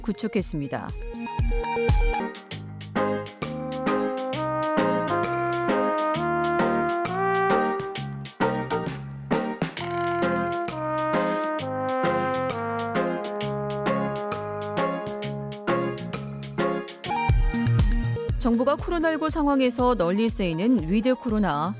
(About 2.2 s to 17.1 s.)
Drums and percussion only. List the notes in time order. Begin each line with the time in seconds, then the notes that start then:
2.35 closed hi-hat
2.51 closed hi-hat
2.81 closed hi-hat
2.96 closed hi-hat, cowbell
3.26 closed hi-hat
3.42 kick, cross-stick, closed hi-hat
3.72 closed hi-hat
3.87 cross-stick, closed hi-hat, cowbell
4.17 closed hi-hat
4.33 closed hi-hat
4.63 closed hi-hat
4.78 closed hi-hat, cowbell
5.08 closed hi-hat
5.23 kick, cross-stick, closed hi-hat
5.52 closed hi-hat
5.69 closed hi-hat, cowbell
5.98 closed hi-hat
6.14 closed hi-hat
6.44 closed hi-hat
6.59 closed hi-hat, cowbell
6.89 closed hi-hat
7.05 kick, cross-stick, closed hi-hat
7.35 closed hi-hat
7.50 closed hi-hat, cowbell
7.80 kick, closed hi-hat
7.95 closed hi-hat
8.25 closed hi-hat
8.41 closed hi-hat, cowbell
8.70 closed hi-hat
8.86 kick, snare
9.32 snare, cowbell
9.62 snare
9.77 closed hi-hat, vibraslap
10.07 closed hi-hat
10.22 closed hi-hat, cowbell
10.52 closed hi-hat
10.68 kick, cross-stick, closed hi-hat
10.98 closed hi-hat
11.13 open hi-hat, cowbell
11.43 closed hi-hat
11.59 closed hi-hat
11.89 closed hi-hat
12.05 closed hi-hat, cowbell
12.34 closed hi-hat
12.49 kick, cross-stick, closed hi-hat
12.79 closed hi-hat
12.95 closed hi-hat, cowbell
13.24 closed hi-hat
13.41 closed hi-hat
13.70 closed hi-hat
13.86 closed hi-hat, cowbell
14.16 closed hi-hat
14.32 kick, cross-stick, closed hi-hat
14.61 closed hi-hat
14.77 closed hi-hat, cowbell
15.07 kick, closed hi-hat
15.22 closed hi-hat
15.52 closed hi-hat
15.68 closed hi-hat, cowbell
15.98 closed hi-hat
16.13 kick, cross-stick, closed hi-hat
16.43 closed hi-hat
16.59 closed hi-hat, cowbell
16.88 closed hi-hat
17.04 closed hi-hat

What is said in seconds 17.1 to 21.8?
정부가 코로나19 상황에서 널리 쓰이는 with 코로나,